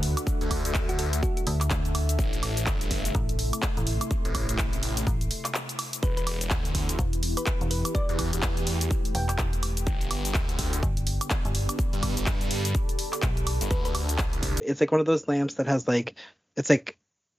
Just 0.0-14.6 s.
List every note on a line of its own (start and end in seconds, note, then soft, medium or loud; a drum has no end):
0.00 0.15 D2 loud
0.00 2.15 D3 medium
0.00 2.15 A3 medium
0.00 3.69 D4 medium
0.00 2.15 F#4 medium
0.00 6.71 A4 medium
0.00 7.18 E5 medium
0.00 3.43 F#5 medium
0.00 open hi-hat medium
0.17 closed hi-hat medium
0.17 cabasa medium
0.17 high woodblock medium
0.27 kick loud
0.27 cabasa medium
0.41 0.63 D2 medium
0.41 closed hi-hat soft
0.41 cabasa soft
0.51 kick medium
0.51 open hi-hat loud
0.51 high woodblock medium
0.65 0.73 D2 medium
0.65 closed hi-hat medium
0.65 cabasa medium
0.74 1.21 D2 loud
0.74 kick loud
0.74 clap loud
0.74 cabasa medium
0.89 0.97 F#4 medium
0.89 closed hi-hat medium
0.89 cabasa soft
0.99 1.16 A4 medium
0.99 open hi-hat medium
1.13 closed hi-hat medium
1.13 cabasa medium
1.23 1.32 F#4 medium
1.23 kick loud
1.23 cabasa medium
1.37 1.43 F#4 medium
1.37 closed hi-hat medium
1.37 cabasa soft
1.47 1.69 D2 medium
1.47 open hi-hat loud
1.61 clap soft
1.61 closed hi-hat medium
1.61 cabasa medium
1.61 high woodblock medium
1.70 2.17 D2 medium
1.70 kick loud
1.70 clap loud
1.70 cabasa medium
1.85 closed hi-hat soft
1.85 cabasa soft
1.95 open hi-hat medium
1.95 high woodblock medium
2.09 closed hi-hat medium
2.09 cabasa medium
2.19 2.65 A1 medium
2.19 5.99 C3 medium
2.19 5.99 A3 medium
2.19 5.99 E4 medium
2.19 kick loud
2.19 cabasa medium
2.33 closed hi-hat soft
2.33 cabasa soft
2.43 open hi-hat loud
2.43 high woodblock medium
2.57 closed hi-hat medium
2.57 cabasa medium
2.66 3.13 G1 loud
2.66 kick loud
2.66 clap loud
2.66 cabasa medium
2.81 closed hi-hat medium
2.81 cabasa soft
2.91 kick medium
2.91 open hi-hat medium
2.97 6.03 C6 medium
3.05 closed hi-hat medium
3.05 cabasa medium
3.15 3.51 A1 loud
3.15 kick loud
3.15 cabasa medium
3.29 closed hi-hat medium
3.29 cabasa soft
3.39 open hi-hat loud
3.53 closed hi-hat medium
3.53 cabasa medium
3.53 high woodblock medium
3.62 kick loud
3.62 clap loud
3.62 cabasa medium
3.77 3.99 A1 loud
3.77 closed hi-hat soft
3.77 cabasa soft
3.87 open hi-hat medium
4.01 closed hi-hat medium
4.01 cabasa medium
4.01 high woodblock medium
4.11 kick loud
4.11 cabasa medium
4.25 4.47 A1 medium
4.25 closed hi-hat soft
4.25 cabasa soft
4.35 kick medium
4.35 open hi-hat loud
4.35 high woodblock medium
4.49 4.57 A1 medium
4.49 closed hi-hat medium
4.49 cabasa medium
4.58 5.05 A1 loud
4.58 kick loud
4.58 clap loud
4.58 cabasa medium
4.73 closed hi-hat medium
4.73 cabasa soft
4.83 open hi-hat medium
4.97 closed hi-hat medium
4.97 cabasa medium
5.07 5.29 A1 loud
5.07 kick loud
5.07 cabasa medium
5.21 closed hi-hat medium
5.21 cabasa soft
5.31 open hi-hat loud
5.45 clap soft
5.45 closed hi-hat medium
5.45 cabasa medium
5.45 high woodblock medium
5.54 clap loud
5.54 cabasa medium
5.69 closed hi-hat soft
5.69 cabasa soft
5.79 open hi-hat medium
5.79 high woodblock medium
5.93 closed hi-hat medium
5.93 cabasa medium
6.03 6.49 E1 medium
6.03 9.83 E3 medium
6.03 7.93 B3 medium
6.03 10.68 E4 medium
6.03 11.75 G4 medium
6.03 6.12 B4 medium
6.03 kick loud
6.03 cabasa medium
6.17 6.23 B4 medium
6.17 closed hi-hat soft
6.17 cabasa soft
6.27 open hi-hat loud
6.27 high woodblock medium
6.38 11.18 B4 medium
6.38 closed hi-hat medium
6.38 cabasa medium
6.50 6.97 D2 loud
6.50 kick loud
6.50 clap loud
6.50 cabasa medium
6.65 closed hi-hat medium
6.65 cabasa soft
6.75 kick medium
6.75 open hi-hat loud
6.89 closed hi-hat medium
6.89 cabasa medium
6.99 7.35 E1 loud
6.99 kick loud
6.99 cabasa medium
7.13 closed hi-hat medium
7.13 cabasa soft
7.23 open hi-hat loud
7.31 10.97 G5 medium
7.37 7.43 B4 medium
7.37 closed hi-hat medium
7.37 cabasa medium
7.37 high woodblock medium
7.46 7.56 B4 medium
7.46 kick loud
7.46 clap loud
7.46 cabasa medium
7.61 7.83 E1 loud
7.61 closed hi-hat soft
7.61 cabasa soft
7.71 7.93 B4 medium
7.71 open hi-hat medium
7.85 closed hi-hat medium
7.85 cabasa medium
7.85 high woodblock medium
7.95 9.85 A3 medium
7.95 8.12 D5 medium
7.95 kick loud
7.95 cabasa medium
8.09 8.31 E2 medium
8.09 closed hi-hat soft
8.09 cabasa soft
8.19 kick medium
8.19 open hi-hat loud
8.19 high woodblock medium
8.33 8.41 E1 medium
8.33 closed hi-hat medium
8.33 cabasa medium
8.42 8.89 E2 loud
8.42 kick loud
8.42 clap loud
8.42 cabasa medium
8.57 closed hi-hat medium
8.57 cabasa soft
8.67 open hi-hat loud
8.81 closed hi-hat medium
8.81 cabasa medium
8.91 kick loud
8.91 cabasa medium
9.05 closed hi-hat medium
9.05 cabasa soft
9.15 9.37 E1 loud
9.15 9.24 G5 medium
9.15 open hi-hat loud
9.29 9.35 G5 medium
9.29 clap soft
9.29 closed hi-hat medium
9.29 cabasa medium
9.29 high woodblock medium
9.38 9.85 E1 medium
9.38 kick loud
9.38 clap loud
9.38 cabasa medium
9.53 closed hi-hat soft
9.53 cabasa soft
9.63 open hi-hat loud
9.63 high woodblock medium
9.77 closed hi-hat medium
9.77 cabasa medium
9.87 10.33 G1 loud
9.87 13.67 D3 medium
9.87 13.67 B3 medium
9.87 13.71 G4 medium
9.87 kick loud
9.87 cabasa medium
10.01 closed hi-hat soft
10.01 cabasa soft
10.09 14.60 D5 medium
10.09 open hi-hat loud
10.09 high woodblock medium
10.25 closed hi-hat medium
10.25 cabasa medium
10.34 10.81 D2 loud
10.34 kick loud
10.34 clap loud
10.34 cabasa medium
10.49 closed hi-hat medium
10.49 cabasa soft
10.59 14.60 A5 medium
10.59 kick medium
10.59 open hi-hat loud
10.73 closed hi-hat medium
10.73 cabasa medium
10.83 11.19 G1 loud
10.83 kick loud
10.83 cabasa medium
10.97 closed hi-hat soft
10.97 cabasa soft
11.03 14.60 B5 medium
11.03 open hi-hat loud
11.21 closed hi-hat medium
11.21 cabasa medium
11.21 high woodblock medium
11.30 kick loud
11.30 clap loud
11.30 cabasa medium
11.45 11.67 G1 loud
11.45 closed hi-hat soft
11.45 cabasa soft
11.55 open hi-hat loud
11.69 closed hi-hat medium
11.69 cabasa medium
11.69 high woodblock medium
11.79 13.69 A4 medium
11.79 kick loud
11.79 cabasa medium
11.93 12.15 G2 medium
11.93 closed hi-hat soft
11.93 cabasa soft
12.03 kick medium
12.03 open hi-hat loud
12.03 high woodblock medium
12.17 12.25 G1 loud
12.17 closed hi-hat medium
12.17 cabasa medium
12.26 12.73 G2 medium
12.26 kick loud
12.26 clap loud
12.26 cabasa medium
12.41 closed hi-hat soft
12.41 cabasa soft
12.51 open hi-hat loud
12.65 closed hi-hat medium
12.65 cabasa medium
12.75 kick loud
12.75 cabasa medium
12.89 closed hi-hat soft
12.89 cabasa soft
12.99 open hi-hat loud
13.13 clap soft
13.13 closed hi-hat medium
13.13 cabasa medium
13.13 high woodblock medium
13.22 13.59 B1 loud
13.22 kick loud
13.22 clap loud
13.22 cabasa medium
13.37 closed hi-hat soft
13.37 cabasa soft
13.47 open hi-hat medium
13.47 high woodblock medium
13.61 13.69 G1 medium
13.61 closed hi-hat medium
13.61 cabasa medium
13.71 14.17 D2 medium
13.71 14.60 D3 medium
13.71 14.60 A3 medium
13.71 14.60 D4 medium
13.71 14.60 F#4 medium
13.71 13.80 B4 medium
13.71 kick loud
13.71 cabasa medium
13.85 14.60 A4 medium
13.85 13.91 B4 medium
13.85 closed hi-hat soft
13.85 cabasa soft
13.95 open hi-hat loud
13.95 high woodblock medium
14.09 closed hi-hat medium
14.09 cabasa medium
14.18 14.60 C2 medium
14.18 kick loud
14.18 clap loud
14.18 cabasa medium
14.33 closed hi-hat soft
14.33 cabasa soft
14.38 14.60 E5 medium
14.43 kick medium
14.43 open hi-hat medium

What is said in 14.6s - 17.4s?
It's like one of those lamps that has like it's like